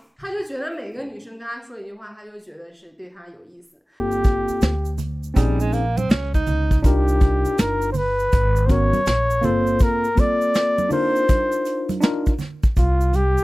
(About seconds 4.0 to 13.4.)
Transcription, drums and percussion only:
4.11 shaker soft
4.24 kick medium
4.24 closed hi-hat medium
4.24 shaker soft
4.48 shaker soft
4.61 snare loud
4.61 closed hi-hat loud
4.61 shaker medium
4.85 shaker soft
4.98 closed hi-hat medium
4.98 low conga medium
4.98 shaker soft
5.23 shaker soft
5.36 kick medium
5.36 closed hi-hat medium
5.36 shaker medium
5.60 shaker medium
5.73 closed hi-hat medium
5.73 shaker soft
5.98 high conga medium
5.98 shaker soft
6.10 snare loud
6.10 closed hi-hat medium
6.10 shaker medium
6.34 kick medium
6.34 shaker soft
6.47 closed hi-hat medium
6.47 low conga medium
6.47 shaker soft
6.71 kick medium
6.71 shaker soft
6.84 kick loud
6.84 closed hi-hat medium
6.84 shaker medium
7.08 shaker soft
7.21 kick loud
7.21 closed hi-hat medium
7.21 shaker soft
7.45 shaker medium
7.58 snare loud
7.58 closed hi-hat loud
7.58 shaker medium
7.82 shaker soft
7.94 open hi-hat medium
7.94 low conga medium
7.94 shaker soft
8.19 shaker soft
8.32 kick medium
8.32 closed hi-hat medium
8.32 shaker medium
8.56 shaker soft
8.69 kick medium
8.69 closed hi-hat medium
8.69 shaker soft
8.93 closed hi-hat medium
8.93 high conga medium
8.93 shaker soft
9.06 snare loud
9.06 closed hi-hat medium
9.06 shaker medium
9.30 shaker soft
9.43 closed hi-hat medium
9.43 low conga medium
9.43 shaker soft
9.67 shaker soft
9.79 kick loud
9.79 closed hi-hat medium
9.79 shaker medium
10.04 shaker soft
10.17 kick loud
10.17 closed hi-hat medium
10.17 high conga soft
10.17 shaker soft
10.41 shaker soft
10.54 snare loud
10.54 closed hi-hat loud
10.54 shaker medium
10.78 high conga medium
10.78 shaker soft
10.91 open hi-hat medium
10.91 low conga medium
10.91 shaker soft
11.16 shaker soft
11.29 kick medium
11.29 closed hi-hat medium
11.29 high conga soft
11.29 shaker medium
11.52 shaker soft
11.65 closed hi-hat medium
11.65 shaker soft
11.89 closed hi-hat medium
11.89 high conga medium
11.89 shaker soft
12.02 snare loud
12.02 closed hi-hat medium
12.02 shaker medium
12.26 kick medium
12.26 shaker soft
12.39 snare soft
12.39 closed hi-hat medium
12.39 low conga medium
12.39 shaker soft
12.63 kick medium
12.63 shaker soft
12.76 kick loud
12.76 closed hi-hat medium
12.76 shaker medium
13.01 shaker soft
13.13 closed hi-hat medium
13.13 high conga soft
13.13 shaker soft
13.38 shaker medium

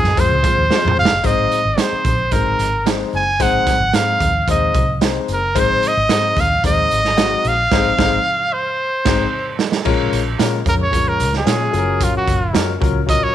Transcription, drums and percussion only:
0.04 snare soft
0.17 kick medium
0.17 closed hi-hat medium
0.44 kick loud
0.44 closed hi-hat medium
0.71 snare medium
0.88 mid tom medium
1.05 snare loud
1.24 kick medium
1.24 closed hi-hat medium
1.52 closed hi-hat medium
1.78 snare loud
1.78 closed hi-hat medium
2.05 kick loud
2.05 closed hi-hat medium
2.31 kick medium
2.31 closed hi-hat medium
2.59 closed hi-hat medium
2.86 snare loud
2.86 closed hi-hat medium
3.13 open hi-hat soft
3.40 kick medium
3.40 closed hi-hat medium
3.67 kick medium
3.67 snare soft
3.67 closed hi-hat medium
3.94 snare loud
3.94 closed hi-hat loud
4.21 kick medium
4.21 closed hi-hat medium
4.48 kick medium
4.48 closed hi-hat medium
4.74 kick medium
4.74 closed hi-hat medium
5.01 snare loud
5.01 closed hi-hat medium
5.28 closed hi-hat medium
5.56 kick medium
5.56 closed hi-hat medium
5.82 closed hi-hat medium
6.09 snare loud
6.09 closed hi-hat loud
6.37 kick medium
6.37 closed hi-hat medium
6.64 kick medium
6.64 closed hi-hat medium
6.91 closed hi-hat medium
7.05 snare soft
7.18 snare loud
7.18 closed hi-hat medium
7.45 closed hi-hat medium
7.71 kick loud
7.71 snare medium
7.71 crash medium
7.99 kick loud
7.99 snare loud
9.05 kick loud
9.05 snare loud
9.05 crash medium
9.59 snare medium
9.72 snare medium
9.85 kick medium
9.85 crash medium
10.13 closed hi-hat medium
10.39 snare medium
10.39 closed hi-hat loud
10.66 kick medium
10.66 closed hi-hat medium
10.93 kick medium
10.93 closed hi-hat medium
11.20 closed hi-hat medium
11.33 snare soft
11.47 snare loud
11.47 closed hi-hat medium
11.74 closed hi-hat medium
12.01 kick medium
12.01 closed hi-hat medium
12.28 kick medium
12.28 closed hi-hat medium
12.55 snare loud
12.55 closed hi-hat loud
12.82 kick loud
12.82 closed hi-hat medium
13.09 kick medium
13.09 closed hi-hat medium

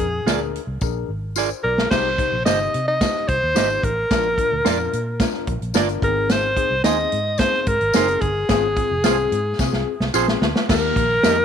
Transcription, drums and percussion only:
0.27 snare loud
0.27 closed hi-hat medium
0.27 tambourine loud
0.55 closed hi-hat medium
0.81 kick medium
0.81 tambourine medium
1.36 tambourine loud
1.78 snare medium
1.91 kick medium
1.91 snare loud
1.91 crash medium
1.91 tambourine medium
2.18 kick medium
2.18 closed hi-hat medium
2.46 snare loud
2.46 closed hi-hat medium
2.46 tambourine medium
2.74 closed hi-hat medium
3.01 kick medium
3.01 snare loud
3.01 closed hi-hat medium
3.01 tambourine medium
3.15 snare soft
3.28 kick medium
3.28 closed hi-hat medium
3.56 snare loud
3.56 closed hi-hat medium
3.56 tambourine loud
3.83 kick medium
3.83 closed hi-hat medium
4.11 kick loud
4.11 snare loud
4.11 closed hi-hat medium
4.11 tambourine medium
4.38 kick medium
4.38 closed hi-hat medium
4.66 snare loud
4.66 closed hi-hat medium
4.66 tambourine medium
4.93 closed hi-hat medium
5.20 kick medium
5.20 snare loud
5.20 closed hi-hat medium
5.20 tambourine medium
5.34 snare soft
5.47 kick medium
5.47 closed hi-hat medium
5.62 closed hi-hat soft
5.74 snare loud
5.74 closed hi-hat loud
5.74 tambourine loud
5.89 closed hi-hat soft
6.02 kick loud
6.02 closed hi-hat medium
6.30 snare loud
6.30 closed hi-hat loud
6.30 tambourine medium
6.57 kick medium
6.57 closed hi-hat medium
6.84 snare loud
6.84 closed hi-hat medium
6.84 tambourine loud
7.12 closed hi-hat medium
7.38 kick loud
7.38 snare loud
7.38 closed hi-hat medium
7.38 tambourine medium
7.53 snare soft
7.66 kick medium
7.66 closed hi-hat medium
7.81 closed hi-hat soft
7.93 snare loud
7.93 closed hi-hat loud
7.93 tambourine loud
8.08 closed hi-hat medium
8.21 kick medium
8.21 closed hi-hat medium
8.49 kick medium
8.49 snare loud
8.49 closed hi-hat medium
8.49 tambourine medium
8.77 kick medium
8.77 closed hi-hat medium
9.04 snare medium
9.04 closed hi-hat medium
9.04 tambourine loud
9.32 closed hi-hat medium
9.59 kick medium
9.59 snare medium
9.59 tambourine medium
9.73 snare medium
10.01 snare medium
10.14 tambourine loud
10.28 snare medium
10.42 snare loud
10.56 snare medium
10.69 kick loud
10.69 snare loud
10.69 crash loud
10.69 tambourine medium
10.96 kick medium
10.96 closed hi-hat medium
11.23 snare loud
11.23 closed hi-hat medium
11.23 tambourine medium

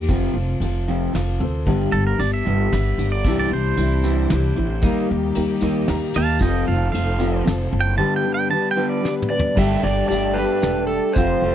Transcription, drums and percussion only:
0.09 kick loud
0.09 ride medium
0.61 ride medium
1.15 snare medium
1.15 ride medium
1.67 kick loud
1.67 ride medium
2.20 ride medium
2.72 snare medium
2.72 ride medium
2.99 ride medium
3.24 kick loud
3.24 ride medium
3.24 tambourine medium
3.77 ride medium
4.04 tambourine medium
4.30 snare medium
4.30 ride medium
4.82 kick loud
4.82 ride medium
4.82 tambourine medium
5.35 ride medium
5.61 tambourine medium
5.88 snare medium
5.88 ride medium
6.14 ride medium
6.39 kick loud
6.39 ride medium
6.39 tambourine medium
6.94 ride medium
7.20 tambourine medium
7.47 snare medium
7.47 ride medium
9.05 snare medium
9.22 mid tom medium
9.39 floor tom loud
9.57 kick loud
9.57 crash loud
9.57 tambourine loud
10.10 closed hi-hat medium
10.10 tambourine medium
10.62 snare medium
10.62 closed hi-hat medium
10.62 tambourine loud
11.15 kick loud
11.15 closed hi-hat medium
11.15 tambourine loud

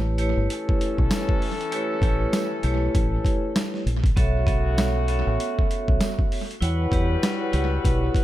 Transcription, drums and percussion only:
0.18 closed hi-hat medium
0.50 closed hi-hat loud
0.69 kick medium
0.81 closed hi-hat medium
0.98 kick medium
1.11 snare loud
1.11 closed hi-hat loud
1.11 tambourine medium
1.29 kick medium
1.42 open hi-hat medium
1.61 closed hi-hat medium
1.72 closed hi-hat loud
2.02 kick loud
2.02 closed hi-hat medium
2.33 snare loud
2.33 closed hi-hat medium
2.33 tambourine medium
2.63 closed hi-hat medium
2.95 kick loud
2.95 closed hi-hat loud
3.25 kick medium
3.25 closed hi-hat medium
3.56 snare loud
3.56 closed hi-hat loud
3.56 tambourine medium
3.74 snare soft
3.87 closed hi-hat medium
4.04 kick loud
4.04 closed hi-hat medium
4.17 kick loud
4.17 closed hi-hat loud
4.47 kick loud
4.47 closed hi-hat medium
4.78 snare loud
4.78 closed hi-hat medium
4.78 tambourine medium
5.08 closed hi-hat medium
5.40 closed hi-hat loud
5.59 kick medium
5.71 closed hi-hat medium
5.88 kick medium
6.01 snare loud
6.01 closed hi-hat loud
6.01 tambourine medium
6.19 kick medium
6.32 open hi-hat medium
6.51 closed hi-hat medium
6.62 closed hi-hat loud
6.92 kick loud
6.92 closed hi-hat medium
7.23 snare loud
7.23 closed hi-hat medium
7.23 tambourine medium
7.53 closed hi-hat medium
7.85 kick loud
7.85 closed hi-hat loud
8.15 kick medium
8.15 closed hi-hat medium

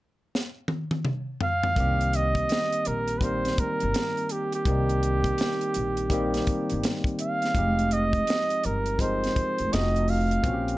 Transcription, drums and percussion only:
0.35 snare medium
0.68 high tom medium
0.91 high tom medium
1.05 mid tom medium
1.41 floor tom medium
1.63 floor tom medium
1.76 kick medium
1.76 closed hi-hat medium
2.01 closed hi-hat soft
2.13 closed hi-hat medium
2.35 kick medium
2.35 closed hi-hat soft
2.49 snare medium
2.49 closed hi-hat medium
2.72 closed hi-hat soft
2.85 closed hi-hat medium
3.08 closed hi-hat soft
3.21 kick medium
3.21 closed hi-hat medium
3.45 snare soft
3.45 closed hi-hat soft
3.58 kick medium
3.58 closed hi-hat medium
3.80 closed hi-hat soft
3.94 snare medium
3.94 closed hi-hat medium
4.17 closed hi-hat soft
4.29 closed hi-hat medium
4.52 closed hi-hat soft
4.65 kick medium
4.65 closed hi-hat medium
4.89 closed hi-hat soft
5.03 closed hi-hat medium
5.24 kick medium
5.24 closed hi-hat soft
5.38 snare medium
5.38 closed hi-hat medium
5.61 closed hi-hat soft
5.74 closed hi-hat medium
5.97 closed hi-hat soft
6.10 kick medium
6.10 closed hi-hat medium
6.34 snare soft
6.34 closed hi-hat soft
6.47 kick medium
6.47 closed hi-hat medium
6.70 closed hi-hat soft
6.84 snare loud
6.84 closed hi-hat medium
7.04 kick medium
7.04 closed hi-hat soft
7.19 closed hi-hat medium
7.42 snare soft
7.42 closed hi-hat soft
7.55 kick medium
7.55 closed hi-hat medium
7.79 closed hi-hat soft
7.91 closed hi-hat medium
8.13 kick medium
8.13 closed hi-hat soft
8.27 snare medium
8.27 closed hi-hat medium
8.50 closed hi-hat soft
8.63 closed hi-hat medium
8.86 closed hi-hat soft
8.99 kick medium
8.99 closed hi-hat medium
9.24 snare soft
9.24 closed hi-hat soft
9.36 kick medium
9.36 closed hi-hat medium
9.58 closed hi-hat soft
9.73 snare loud
9.73 closed hi-hat medium
9.96 closed hi-hat soft
10.08 open hi-hat soft
10.31 closed hi-hat soft
10.44 kick medium
10.44 closed hi-hat medium
10.68 closed hi-hat soft

